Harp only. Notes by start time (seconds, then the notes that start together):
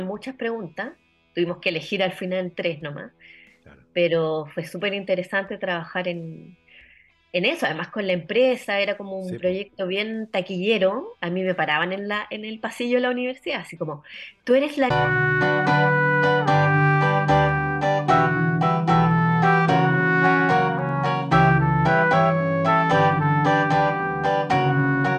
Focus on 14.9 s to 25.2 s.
Already playing: D3
15.14 D3
15.40 F#3
15.67 D3
15.96 B3
16.49 D3
16.76 D3
17.02 G3
17.28 D3
17.56 B3
18.09 E3
18.36 E3
18.61 G3
18.88 E3
19.16 B3
19.69 C#3
19.96 C#3
20.24 F#3
20.50 C#3
20.78 A#3
21.31 E3
21.59 E3
21.85 G3
22.12 E3
22.39 C#4
22.91 D3
23.19 D3
23.45 G3
23.70 D3
23.99 B3
24.50 C#3
24.78 C#3
25.05 F#3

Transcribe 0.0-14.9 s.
muchas preguntas. Tuvimos que elegir al final tres nomás. Pero fue súper interesante trabajar en, en eso, además con la empresa, era como un proyecto bien taquillero. A mí me paraban en, la, en el pasillo de la universidad, así como, tú eres la